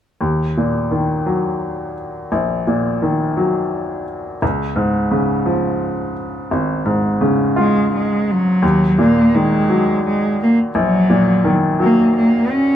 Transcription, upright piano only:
0, 0, Header, 1, 2, 480
1, 0, Start_track
1, 0, Key_signature, -6, "minor"
1, 0, Tempo, 701754
1, 140, Time_signature, 6, 3, 24, 8
1, 8721, End_track
2, 0, Start_track
2, 0, Title_t, "Upright piano"
2, 0, Program_c, 0, 0
2, 141, Note_on_c, 0, 39, 37
2, 277, Control_c, 0, 64, 127
2, 392, Note_on_c, 0, 46, 31
2, 622, Note_on_c, 0, 51, 28
2, 864, Note_on_c, 0, 54, 33
2, 1325, Note_off_c, 0, 46, 0
2, 1561, Note_off_c, 0, 39, 0
2, 1561, Note_off_c, 0, 51, 0
2, 1586, Note_on_c, 0, 34, 38
2, 1802, Note_off_c, 0, 54, 0
2, 1827, Note_on_c, 0, 46, 34
2, 2067, Note_on_c, 0, 51, 31
2, 2305, Note_on_c, 0, 54, 36
2, 2756, Note_off_c, 0, 46, 0
2, 2993, Note_off_c, 0, 34, 0
2, 2994, Note_off_c, 0, 51, 0
2, 2999, Note_off_c, 0, 54, 0
2, 3025, Note_on_c, 0, 37, 43
2, 3031, Control_c, 0, 64, 0
2, 3148, Control_c, 0, 64, 127
2, 3255, Note_on_c, 0, 44, 38
2, 3497, Note_on_c, 0, 49, 34
2, 3734, Note_on_c, 0, 53, 37
2, 4184, Note_off_c, 0, 44, 0
2, 4426, Note_off_c, 0, 49, 0
2, 4428, Note_off_c, 0, 37, 0
2, 4455, Note_on_c, 0, 32, 43
2, 4666, Note_off_c, 0, 53, 0
2, 4689, Note_on_c, 0, 44, 37
2, 4932, Note_on_c, 0, 49, 37
2, 5173, Note_on_c, 0, 65, 38
2, 5628, Note_off_c, 0, 44, 0
2, 5871, Note_off_c, 0, 49, 0
2, 5873, Note_off_c, 0, 32, 0
2, 5876, Note_off_c, 0, 65, 0
2, 5898, Note_on_c, 0, 39, 44
2, 5909, Control_c, 0, 64, 0
2, 6028, Control_c, 0, 64, 127
2, 6145, Note_on_c, 0, 46, 37
2, 6393, Note_on_c, 0, 51, 35
2, 6630, Note_on_c, 0, 54, 38
2, 7081, Note_off_c, 0, 46, 0
2, 7320, Note_off_c, 0, 39, 0
2, 7326, Note_off_c, 0, 51, 0
2, 7353, Note_on_c, 0, 34, 45
2, 7565, Note_off_c, 0, 54, 0
2, 7589, Note_on_c, 0, 46, 38
2, 7827, Note_on_c, 0, 51, 36
2, 8068, Note_on_c, 0, 54, 37
2, 8515, Note_off_c, 0, 46, 0
2, 8721, Note_off_c, 0, 34, 0
2, 8721, Note_off_c, 0, 51, 0
2, 8721, Note_off_c, 0, 54, 0
2, 8721, End_track
0, 0, End_of_file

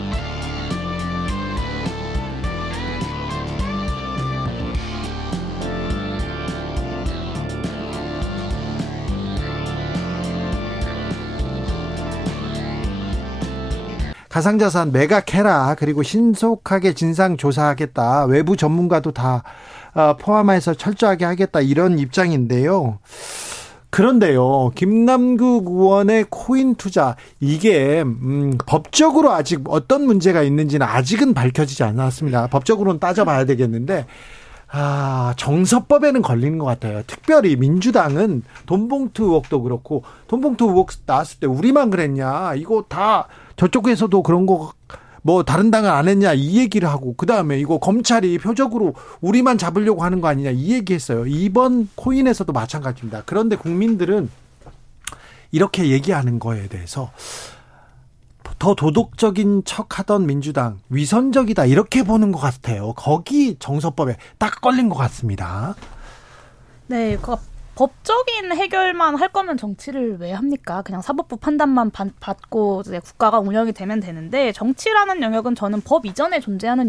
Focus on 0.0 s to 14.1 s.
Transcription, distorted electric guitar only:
0, 0, Header, 1, 2, 480
1, 0, Start_track
1, 0, Tempo, 577478
1, 110, Time_signature, 4, 2, 24, 8
1, 11743, End_track
2, 0, Start_track
2, 0, Title_t, "Distorted electric guitar"
2, 0, Program_c, 0, 30
2, 0, Note_on_c, 0, 43, 92
2, 102, Note_off_c, 0, 43, 0
2, 118, Note_on_c, 0, 38, 99
2, 585, Note_off_c, 0, 38, 0
2, 600, Note_on_c, 0, 41, 104
2, 1066, Note_off_c, 0, 41, 0
2, 1085, Note_on_c, 0, 43, 102
2, 1309, Note_off_c, 0, 43, 0
2, 1316, Note_on_c, 0, 38, 100
2, 1783, Note_off_c, 0, 38, 0
2, 1795, Note_on_c, 0, 48, 102
2, 2023, Note_off_c, 0, 48, 0
2, 2039, Note_on_c, 0, 40, 104
2, 2504, Note_off_c, 0, 40, 0
2, 2518, Note_on_c, 0, 38, 97
2, 2984, Note_off_c, 0, 38, 0
2, 2991, Note_on_c, 0, 43, 100
2, 3221, Note_off_c, 0, 43, 0
2, 3229, Note_on_c, 0, 48, 95
2, 3460, Note_off_c, 0, 48, 0
2, 3474, Note_on_c, 0, 48, 107
2, 3702, Note_off_c, 0, 48, 0
2, 3720, Note_on_c, 0, 46, 92
2, 3945, Note_off_c, 0, 46, 0
2, 3957, Note_on_c, 0, 38, 96
2, 4420, Note_off_c, 0, 38, 0
2, 4423, Note_on_c, 0, 41, 97
2, 4898, Note_off_c, 0, 41, 0
2, 4917, Note_on_c, 0, 43, 100
2, 5144, Note_off_c, 0, 43, 0
2, 5161, Note_on_c, 0, 38, 91
2, 5627, Note_off_c, 0, 38, 0
2, 5646, Note_on_c, 0, 48, 92
2, 5870, Note_off_c, 0, 48, 0
2, 5884, Note_on_c, 0, 40, 98
2, 6109, Note_off_c, 0, 40, 0
2, 6119, Note_on_c, 0, 38, 67
2, 6306, Note_off_c, 0, 38, 0
2, 6349, Note_on_c, 0, 38, 92
2, 6822, Note_off_c, 0, 38, 0
2, 6838, Note_on_c, 0, 43, 85
2, 7067, Note_off_c, 0, 43, 0
2, 7076, Note_on_c, 0, 38, 100
2, 7547, Note_off_c, 0, 38, 0
2, 7553, Note_on_c, 0, 43, 97
2, 7785, Note_off_c, 0, 43, 0
2, 7792, Note_on_c, 0, 38, 103
2, 8282, Note_off_c, 0, 38, 0
2, 8282, Note_on_c, 0, 41, 106
2, 8750, Note_off_c, 0, 41, 0
2, 8763, Note_on_c, 0, 43, 96
2, 8988, Note_off_c, 0, 43, 0
2, 8992, Note_on_c, 0, 38, 94
2, 9465, Note_off_c, 0, 38, 0
2, 9474, Note_on_c, 0, 48, 88
2, 9718, Note_off_c, 0, 48, 0
2, 9718, Note_on_c, 0, 40, 97
2, 10188, Note_off_c, 0, 40, 0
2, 10203, Note_on_c, 0, 38, 101
2, 10670, Note_off_c, 0, 38, 0
2, 10684, Note_on_c, 0, 43, 92
2, 10910, Note_off_c, 0, 43, 0
2, 10921, Note_on_c, 0, 48, 94
2, 11144, Note_off_c, 0, 48, 0
2, 11154, Note_on_c, 0, 48, 104
2, 11385, Note_off_c, 0, 48, 0
2, 11397, Note_on_c, 0, 46, 88
2, 11627, Note_off_c, 0, 46, 0
2, 11633, Note_on_c, 0, 38, 99
2, 11743, Note_off_c, 0, 38, 0
2, 11743, End_track
0, 0, End_of_file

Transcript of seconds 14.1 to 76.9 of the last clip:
가상자산 매각해라. 그리고 신속하게 진상 조사하겠다. 외부 전문가도 다 어, 포함해서 철저하게 하겠다. 이런 입장인데요. 그런데요, 김남국 의원의 코인 투자 이게 음, 법적으로 아직 어떤 문제가 있는지는 아직은 밝혀지지 않았습니다. 법적으로는 따져봐야 되겠는데. 아, 정서법에는 걸리는 것 같아요. 특별히 민주당은 돈봉투 의혹도 그렇고, 돈봉투 의혹 나왔을 때 우리만 그랬냐. 이거 다 저쪽에서도 그런 거 뭐 다른 당은 안 했냐 이 얘기를 하고 그 다음에 이거 검찰이 표적으로 우리만 잡으려고 하는 거 아니냐 이 얘기했어요. 이번 코인에서도 마찬가지입니다. 그런데 국민들은 이렇게 얘기하는 거에 대해서 더 도덕적인 척 하던 민주당 위선적이다 이렇게 보는 것 같아요. 거기 정서법에 딱 걸린 것 같습니다. 네, 그 법적인 해결만 할 거면 정치를 왜 합니까? 그냥 사법부 판단만 받고 이제 국가가 운영이 되면 되는데 정치라는 영역은 저는 법 이전에 존재하는